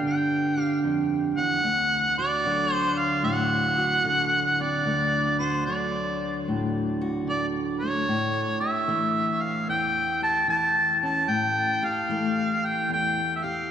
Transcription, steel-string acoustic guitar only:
0.00 0.83 G2 medium
0.00 0.03 D3 medium
0.00 1.60 D3 medium
0.00 1.61 B3 medium
0.00 1.40 D4 medium
0.00 0.56 G4 medium
0.57 1.61 G4 medium
0.84 1.37 F2 medium
1.37 1.63 E2 medium
1.64 4.84 D2 medium
2.19 3.77 F#4 medium
2.45 4.03 D3 medium
2.45 5.67 F#3 medium
3.23 4.04 A2 medium
3.78 4.82 F#4 medium
4.04 5.66 D3 medium
4.60 4.83 C4 medium
4.86 8.07 D2 medium
5.40 7.00 F#4 medium
5.67 7.26 D3 medium
5.67 8.08 F#3 medium
6.48 7.28 A2 medium
7.01 8.05 F#4 medium
7.27 8.07 D3 medium
7.82 8.87 A3 medium
8.08 9.69 A2 medium
8.61 10.22 G4 medium
8.88 10.47 E3 medium
8.88 11.26 A3 medium
9.68 11.26 E2 medium
10.22 11.31 G4 medium
10.48 11.26 E3 medium
11.03 11.26 C#4 medium
11.28 12.90 A2 medium
11.83 13.43 G4 medium
12.09 13.70 E3 medium
12.09 13.71 A3 medium
12.89 13.71 E2 medium
13.44 13.71 G4 medium

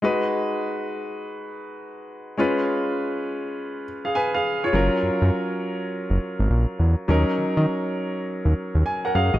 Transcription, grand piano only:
0.02 2.34 G#3 medium
0.02 2.34 D#4 medium
0.02 2.35 F#4 medium
0.02 2.35 B4 medium
2.37 4.69 G#3 medium
2.37 4.70 C#4 medium
2.37 3.83 F4 medium
2.37 3.83 B4 medium
4.05 4.15 G#4 soft
4.05 4.15 F5 medium
4.15 4.33 B4 medium
4.15 4.33 G#5 medium
4.34 4.62 G#4 medium
4.34 4.62 F5 medium
4.64 4.73 F4 medium
4.64 4.91 C#5 medium
4.73 7.05 F#3 medium
4.73 7.05 C#4 medium
4.73 7.05 F4 medium
4.73 7.06 A#4 medium
7.08 9.39 F#3 medium
7.08 9.39 C#4 medium
7.08 9.39 D#4 medium
7.08 8.83 A#4 medium
8.86 9.03 G#5 medium
9.05 9.15 A#4 medium
9.05 9.15 F#5 medium
9.15 9.33 G#4 medium
9.15 9.33 F5 medium
9.34 9.39 F#4 medium
9.34 9.39 D#5 medium

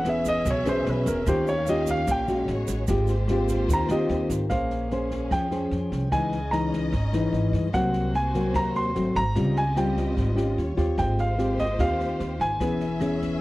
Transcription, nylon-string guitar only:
0.00 0.44 E3 medium
0.07 0.47 B3 medium
0.07 0.47 C#4 medium
0.07 0.47 G#4 medium
0.46 1.25 B2 medium
0.66 1.24 B3 medium
0.66 1.24 C#4 medium
0.66 1.24 G#4 medium
1.27 2.06 D#3 medium
1.27 1.53 C#4 medium
1.27 1.54 F4 medium
1.27 1.54 G4 medium
1.68 2.25 C#4 medium
1.68 2.26 F4 medium
1.68 2.26 G4 medium
2.09 2.47 A#2 medium
2.28 2.85 G#3 medium
2.28 2.85 C#4 medium
2.28 2.86 F#4 medium
2.88 3.67 G#3 medium
2.88 3.14 C4 medium
2.88 3.15 F4 medium
2.88 3.15 G4 medium
3.30 3.87 C4 medium
3.30 3.87 F4 medium
3.30 3.88 G4 medium
3.70 4.49 D#3 medium
3.91 4.48 C4 medium
3.91 4.48 F4 medium
3.91 4.48 G4 medium
4.50 5.30 A#3 soft
4.50 4.88 C#4 soft
4.50 4.88 G#4 soft
4.50 4.88 C5 medium
4.92 5.49 C#4 medium
4.92 5.49 G#4 medium
4.92 5.49 C5 medium
5.32 6.10 F3 soft
5.51 6.09 C#4 medium
5.51 6.09 G#4 medium
5.51 6.09 C5 medium
6.13 6.91 C#3 medium
6.13 6.39 E3 soft
6.13 6.39 G#3 medium
6.13 6.39 D#4 medium
6.53 6.93 E3 medium
6.53 6.93 G#3 medium
6.53 6.93 D#4 medium
6.94 7.72 G#2 soft
7.14 7.71 E3 medium
7.14 7.72 G#3 medium
7.14 7.72 D#4 medium
7.73 8.53 C3 medium
7.73 8.14 F#3 medium
7.73 8.14 A#3 medium
7.73 8.14 C4 medium
8.35 8.93 F#3 medium
8.35 8.93 A#3 medium
8.35 8.93 C4 medium
8.54 8.93 C3 soft
8.96 9.22 F#3 soft
8.96 9.22 A3 soft
8.96 9.22 C4 medium
9.36 10.15 C#3 medium
9.36 9.62 G3 medium
9.36 9.62 C4 soft
9.36 9.63 F4 medium
9.77 10.34 G3 medium
9.77 10.34 C4 medium
9.77 10.35 F4 medium
10.17 10.56 G#2 medium
10.36 10.74 C#4 soft
10.36 10.74 F4 medium
10.36 10.74 G4 medium
10.77 11.37 C4 medium
10.77 11.38 F4 medium
10.77 11.38 G4 medium
10.98 11.77 G#3 soft
11.38 11.65 C4 medium
11.38 11.65 F4 medium
11.38 11.65 G4 medium
11.79 12.58 D#3 medium
11.79 12.34 C4 medium
11.79 12.34 F4 soft
11.79 12.34 G4 medium
12.61 13.40 E3 soft
12.61 12.87 B3 medium
12.61 12.87 C#4 soft
12.61 12.87 G#4 soft
13.01 13.41 B3 medium
13.01 13.41 C#4 medium
13.01 13.41 G#4 medium

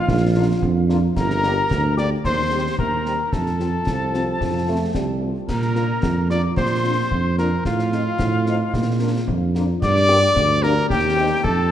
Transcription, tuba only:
0.09 0.54 A#1 medium
0.63 1.08 F2 medium
1.17 1.62 G1 medium
1.71 2.16 D2 medium
2.25 2.70 D#2 medium
2.79 3.24 D#2 medium
3.33 3.78 F2 medium
3.87 4.32 C2 medium
4.41 4.86 F2 medium
4.95 5.35 C2 soft
5.49 5.94 A#2 medium
6.03 6.48 F2 medium
6.57 7.02 A#2 medium
7.11 7.56 F2 medium
7.65 8.10 A2 medium
8.19 8.65 A2 medium
8.74 9.19 A#2 medium
9.28 9.73 F2 medium
9.82 10.27 G2 medium
10.36 10.81 D2 medium
10.90 11.35 D#2 medium
11.44 11.71 F2 medium

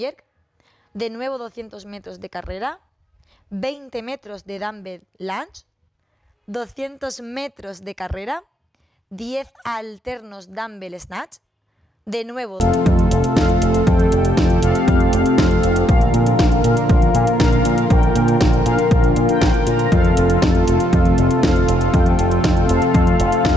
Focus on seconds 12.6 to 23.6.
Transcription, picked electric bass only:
12.61 12.71 F1 medium
12.86 13.05 F2 medium
13.11 13.21 F1 medium
13.37 13.56 F2 medium
13.62 13.81 F1 medium
13.87 14.06 F2 medium
14.12 14.32 F1 medium
14.37 14.57 F2 medium
14.63 14.72 F1 medium
14.88 15.07 F2 medium
15.13 15.23 F1 medium
15.38 15.58 F2 loud
15.63 15.83 F1 medium
15.89 16.08 A#1 medium
16.14 16.33 A#2 medium
16.39 16.58 A#1 medium
16.64 16.74 A#2 medium
16.90 17.09 A#1 medium
17.15 17.24 A#2 loud
17.40 17.59 A#1 loud
17.65 17.84 A#2 medium
17.90 18.10 A#1 medium
18.16 18.35 A#2 medium
18.41 18.60 A#1 medium
18.66 18.76 A#2 medium
18.91 19.11 A#1 medium
19.16 19.26 A#2 loud
19.42 19.51 A#1 medium
19.67 19.86 A#2 medium
19.92 20.11 F2 medium
20.17 20.37 F1 medium
20.42 20.62 F2 medium
20.68 20.77 F1 medium
20.93 21.12 F2 medium
21.18 21.28 F1 medium
21.43 21.63 F2 loud
21.68 21.88 F1 medium
21.94 22.13 F2 medium
22.19 22.38 F1 medium
22.44 22.63 F2 medium
22.69 22.79 F1 medium
22.95 23.14 F2 medium
23.20 23.29 F1 loud
23.45 23.57 F2 loud

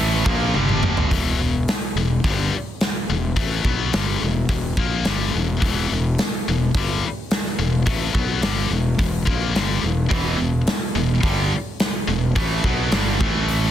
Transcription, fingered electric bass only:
0.00 0.22 A1 medium
0.27 0.53 A#1 loud
0.55 1.07 G1 medium
1.11 1.37 E1 medium
1.39 1.65 E1 medium
1.95 2.21 E1 medium
2.25 2.50 G1 medium
3.09 3.35 E1 medium
3.37 3.63 A1 medium
3.65 3.91 B1 medium
3.94 4.19 G1 medium
4.22 4.47 E1 medium
4.49 4.75 E1 medium
4.77 5.03 A#1 medium
5.06 5.32 G1 medium
5.35 5.61 E1 medium
5.62 5.88 E1 medium
5.92 6.17 E1 medium
6.48 6.73 E1 medium
6.75 7.01 G1 medium
7.59 7.85 E1 medium
8.15 8.41 B1 medium
8.42 8.69 G1 medium
8.70 8.97 E1 medium
9.00 9.25 E1 medium
9.27 9.53 A#1 medium
9.54 9.81 G1 medium
9.83 10.09 E1 medium
10.11 10.37 E1 medium
10.39 10.65 E1 medium
10.95 11.21 E1 medium
11.24 11.50 G1 medium
12.08 12.34 E1 medium
12.36 12.62 A1 medium
12.65 12.90 B1 medium
12.93 13.18 G1 medium
13.21 13.71 A1 loud

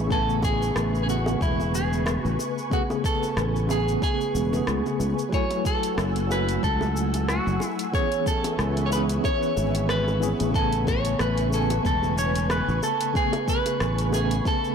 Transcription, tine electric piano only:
0.00 0.13 E3 medium
0.00 0.11 B3 medium
0.00 0.13 C#4 medium
0.00 0.12 G#4 medium
0.07 1.03 C#3 medium
0.07 1.04 A3 medium
0.11 1.05 B3 medium
0.11 1.07 G#5 loud
1.05 2.66 C#3 medium
1.05 2.68 A3 medium
1.09 2.69 B3 medium
1.09 2.70 G#4 medium
2.70 2.89 C#3 medium
2.70 2.89 A3 medium
2.70 2.90 B3 medium
2.70 2.90 G#4 medium
3.66 4.47 C#3 medium
3.66 4.48 A3 medium
3.70 4.50 B3 medium
3.70 4.51 G#4 medium
4.50 5.27 C#3 medium
4.50 5.29 A3 medium
4.54 5.30 B3 medium
4.54 5.31 G#4 medium
5.29 6.25 F#3 medium
5.29 6.26 A3 medium
5.33 6.27 E4 medium
5.33 6.28 G#5 medium
6.27 7.88 F#3 medium
6.27 7.89 A3 medium
6.31 7.90 E4 medium
6.31 7.91 G#5 medium
7.92 8.11 E3 medium
7.92 8.11 B3 medium
7.92 8.12 C#4 medium
7.92 8.12 G#4 medium
8.88 10.17 E3 medium
8.88 10.18 B3 medium
8.93 10.19 C#4 medium
8.93 10.20 G#4 medium
10.20 10.47 E3 medium
10.20 10.48 B3 medium
10.20 10.48 C#4 medium
10.20 10.49 G#4 medium
10.51 11.47 C#3 medium
10.51 11.48 A3 medium
10.55 11.49 B3 medium
10.55 11.50 G#5 loud
11.49 13.10 C#3 medium
11.49 13.11 A3 medium
11.53 13.12 B3 medium
11.53 13.13 G#5 medium
13.13 13.32 C#3 medium
13.13 13.33 A3 medium
13.13 13.33 B3 medium
13.13 13.34 G#4 medium
14.09 14.75 C#3 medium
14.09 14.75 A3 medium
14.14 14.75 B3 medium
14.14 14.75 G#5 medium

